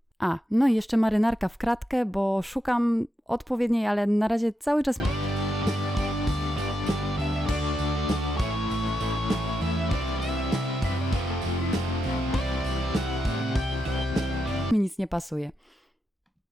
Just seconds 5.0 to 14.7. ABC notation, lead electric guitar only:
X:1
M:4/4
L:1/8
Q:1/4=99
K:Clyd
V:1 name="Lead electric guitar"
d2 d d2 d2 e | d3 ^c4 e | d e2 z4 z | d2 f2 g g2 d |]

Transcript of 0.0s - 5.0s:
A, no i jeszcze marynarka w kratkę, bo szukam odpowiedniej, ale na razie cały czas